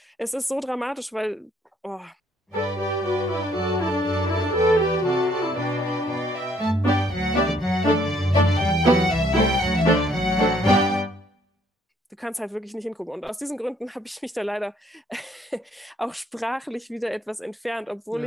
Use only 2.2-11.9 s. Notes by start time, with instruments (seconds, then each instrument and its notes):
2.52 cello section G2, viola section A4, violin section B4 D5 G5
2.78 viola section G4, violin section B4 D5 G5
3.03 cello section G2, viola section F#4, violin section B4 D5 G5
3.30 viola section E4, violin section B4 D5 G5
3.43 viola section D4
3.54 cello section F#2, viola section F#4, violin section A4 D5 A5
3.80 viola section E4, violin section A4 D5 A5
3.92 viola section D4
4.04 cello section F#2, violin section A4 D5 A5
4.29 viola section E4, violin section A4 D5 A5
4.42 viola section D4
4.53 cello section E2, viola section A4, violin section B4 D5 G5
4.78 viola section G4, violin section B4 D5 G5
5.03 cello section C3, viola section F#4, violin section A4 D5 A5
5.30 violin section A4 D5 A5
5.42 viola section E4
5.54 cello section B2, viola section D4, violin section B4 D5 G5
5.82 violin section B4 D5 G5
6.07 cello section B2, violin section D5 G5
6.35 violin section E5 G5
6.59 double bass section G2, cello section A3, violin section A5
6.84 cello section G3, viola section B3 D4, violin section G4 D5 G5
7.11 double bass section D2, cello section F#3, violin section F#5
7.35 cello section E3, viola section B3 D4, violin section G4 D5 E5
7.47 cello section D3, violin section D5
7.60 double bass section F#2, cello section F#3, violin section F#5
7.84 cello section E3, viola section A3 D4, violin section A4 D5 E5
7.97 cello section D3, violin section D5
8.10 double bass section F#2
8.33 cello section E3, viola section A3 D4, violin section A4 D5 E5
8.45 cello section D3, violin section D5
8.59 double bass section E2, cello section G3, violin section G5
8.84 cello section F#3, viola section B3 E4, violin section G4 B4 F#5
9.09 double bass section C2, cello section E3, violin section E5
9.34 cello section G3, viola section A3 E4, violin section A4 C5 G5
9.60 double bass section D2, cello section F#3, violin section F#5
9.77 cello section E3, violin section E5
9.85 viola section A3 D4, violin section A4 C5
9.94 cello section D3, violin section D5
10.11 double bass section A1, cello section F#3, violin section F#5
10.38 viola section A3 D4, violin section A4 C5
10.65 double bass section G2, cello section G3, viola section B3 D4, violin section G4 D5 G5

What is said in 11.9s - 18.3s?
du kannst halt wirklich nicht hingucken. Und aus diesen Gründen habe ich mich da leider auch sprachlich wieder etwas entfernt, obwohl ja.